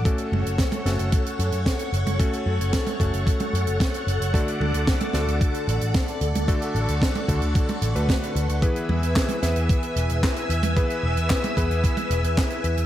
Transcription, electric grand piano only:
X:1
M:4/4
L:1/16
Q:1/4=112
K:F#m
V:1 name="Electric grand piano"
[A,CFA]6 [A,CFA]8- [A,CFA]2 | [A,CFA]6 [A,CFA]8- [A,CFA]2 | [D,A,DFA]6 [D,A,DFA]8- [D,A,DFA]2 | [D,A,DFA]6 [D,A,DFA]4- [D,A,DFA] [D,A,DFB]4- [D,A,DFB] |
[E,B,EGB]6 [E,B,EGB]8- [E,B,EGB]2 | [E,B,EGB]6 [E,B,EGB]8- [E,B,EGB]2 |]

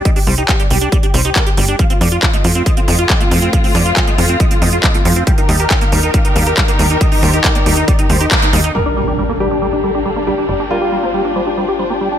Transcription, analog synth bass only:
X:1
M:4/4
L:1/8
Q:1/4=138
K:Gm
V:1 name="Analog synth bass" clef=bass
z C,, z C,, z C,, z G,,, | z F,, z F,, z F,, z F,, | z F,, z F,, z F,, z F,, | z E,, z E,, z E,, z E,, |
z E,, z E,, z E,, z E,, | G,,,8 | G,,,8 |]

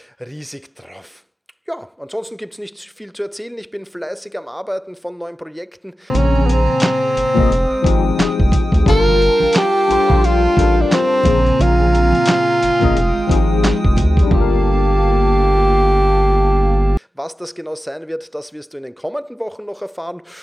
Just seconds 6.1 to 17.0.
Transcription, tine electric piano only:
X:1
M:4/4
L:1/16
Q:"Swing 16ths" 1/4=88
K:Gphr
V:1 name="Tine electric piano"
[B,,_D,B,Ac]4 z3 [B,,B,_DAe] z2 [F,CEGA]4- [F,CEGA] z | [G,DFB=a]4- [G,DFBa] z [G,DF=Ac] [G,DFAc]2 z [G,DFAB]4 [B,,_D,B,_Ac]2- | [B,,_D,B,Ac]4 z3 [B,,B,_DAe] z2 [F,CEGA]4- [F,CEGA] z | [G,DF=AB]16 |]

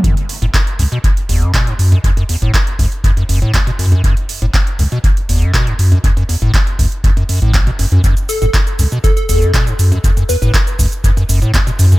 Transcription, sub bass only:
X:1
M:4/4
L:1/16
Q:1/4=120
K:F#m
V:1 name="Sub bass" clef=bass
F,,, z2 F,,, z2 C,, z3 F,,, z F,,, z F,, z | F,,, z2 F,,, z2 C,, z3 F,,, z F,,, z F,, z | F,,, z2 F,,, z2 C,, z3 F,,, z F,,, z F,, z | F,,, z2 F,,, z2 C,, z4 A,,,2 z F,,, F,, |
F,,, z2 F,,, z2 C,, z3 F,,, z F,,, z F,, z | F,,, z2 F,,, z2 C,, z3 F,,, z F,,, z F,, z |]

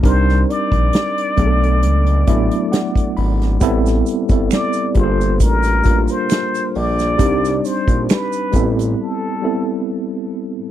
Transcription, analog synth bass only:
X:1
M:4/4
L:1/16
Q:"Swing 16ths" 1/4=67
K:Ador
V:1 name="Analog synth bass" clef=bass
C,,2 z _B,,, z2 =B,,,2 ^C,,2 A,,, z3 ^G,,,2 | A,,,2 z G,,, z2 G,,,2 A,,,2 A,,, z3 _B,,,2 | C,,2 z _B,,, z2 A,,,2 z8 |]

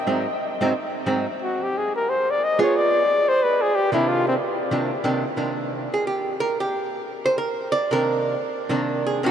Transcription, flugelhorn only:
X:1
M:4/4
L:1/8
Q:"Swing" 1/4=181
K:Cm
V:1 name="Flugelhorn"
z8 | _G =G A B c d e _d | d3 c =B A G =E | F C z6 |
z8 | z8 | z8 |]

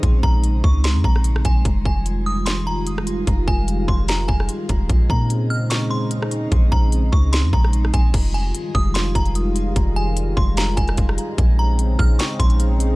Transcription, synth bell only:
X:1
M:4/4
L:1/8
Q:1/4=148
K:Fm
V:1 name="Synth bell"
z b2 d' c' b2 a | z a2 e' c' b z2 | z a2 c' b a z2 | z b2 f' d' c' z2 |
z b2 d' c' b2 a | z a2 e' c' b z2 | z a2 c' b a z2 | z b2 f' d' c' z2 |]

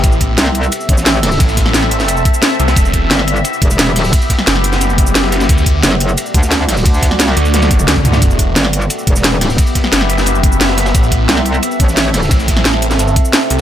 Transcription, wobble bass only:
X:1
M:4/4
L:1/8
Q:1/4=176
K:Em
V:1 name="Wobble bass" clef=bass
z2 C,,2 z A,,,3 | z8 | z2 G,,,2 z E,,,3 | z8 |
z2 F,,,2 z D,,3 | D,,3 z4 z | z2 G,,,2 z E,,,3 | z8 |
z2 C,,2 z A,,,3 | z8 |]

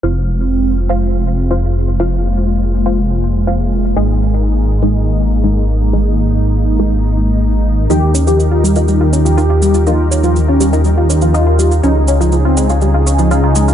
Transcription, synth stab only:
X:1
M:4/4
L:1/16
Q:1/4=122
K:Fm
V:1 name="Synth stab"
[Fcf]6- [Fcf] [Fcf] z4 [Fcf]4 | [Fcf]6- [Fcf] [Fcf] z4 [Fcf]4 | [A,EA]6- [A,EA] [A,EA] z4 [A,EA]4 | [A,EA]6- [A,EA] [A,EA] z8 |
[EBe]6- [EBe] [EBe] z4 [EBe]4 | [EBe]6- [EBe] [EBe] z4 [EBe]4 | [DAd]6- [DAd] [DAd] z4 [DAd]4 |]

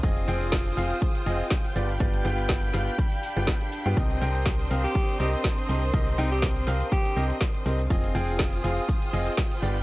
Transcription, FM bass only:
X:1
M:4/4
L:1/16
Q:"Swing 16ths" 1/4=122
K:Cm
V:1 name="FM bass" clef=bass
F,,,2 F,,,4 F,,, z3 F,,, z3 G,,,2 | G,,,2 G,,,4 G,,, z4 G,,, z3 G,, | C,,2 C,,4 C,, z3 C,, z3 C,,2 | C,,2 C,,4 C,, z3 C,, z3 C,,2 |
F,,,2 F,,,4 F,,, z3 F,,, z3 G,,,2 |]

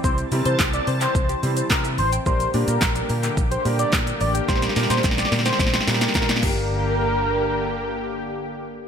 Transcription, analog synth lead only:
X:1
M:4/4
L:1/16
Q:1/4=108
K:Gdor
V:1 name="Analog synth lead"
c z2 c z d z c3 z2 B z c z | c2 z B3 z3 c z d z2 d z | c z2 c z d z c3 z2 B z B2- | B12 z4 |]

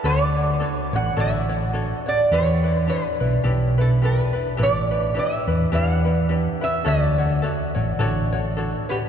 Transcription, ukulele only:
X:1
M:4/4
L:1/8
Q:"Swing" 1/4=106
K:D
V:1 name="Ukulele"
[DFAc] [DFc] [DFAc] [DFc] [DFAc] [DFc] [DFAc] [DFc] | [DEGB] [DEB] [DEGB] [DEB] [DEGB] [DEB] [DEGB] [DEB] | [DEGB] [DEB] [DEGB] [DEB] [DEGB] [DEB] [DEGB] [DEB] | [DFAc] [DFc] [DFAc] [DFc] [DFAc] [DFc] [DFAc] [DFc] |]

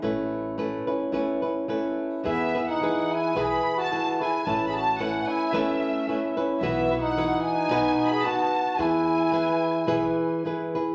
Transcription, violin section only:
X:1
M:4/4
L:1/16
Q:"Swing" 1/4=110
K:A
V:1 name="Violin section"
z16 | [K:E] e3 f3 g2 b3 a3 g2 | a3/2 b/2 a2 f2 g2 e6 z2 | e3 f3 g4- g b a4 |
g12 z4 |]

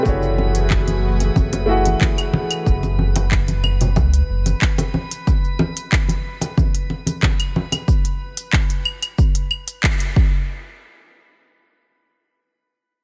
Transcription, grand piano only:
X:1
M:4/4
L:1/8
Q:1/4=92
K:F#m
V:1 name="Grand piano"
[A,EFGc]4- [A,EFGc] [A,EFGf]3 | z8 | z8 | z8 |
z8 |]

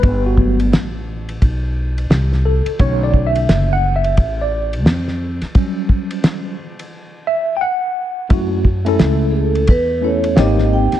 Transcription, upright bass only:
X:1
M:4/4
L:1/16
Q:"Swing 16ths" 1/4=87
K:Edor
V:1 name="Upright bass" clef=bass
G,,,4 A,,,4 B,,,4 =C,,3 z | B,,,4 F,,,4 A,,,4 =F,,3 z | z16 | F,,4 C,,4 E,,4 ^G,,,3 z |]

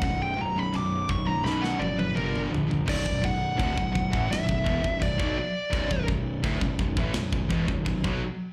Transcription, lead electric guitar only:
X:1
M:4/4
L:1/16
Q:1/4=84
K:Bm
V:1 name="Lead electric guitar"
f g ^a b d'2 c' a b f d B ^A2 z2 | d2 f6 e4 d2 d2- | d2 z12 z2 |]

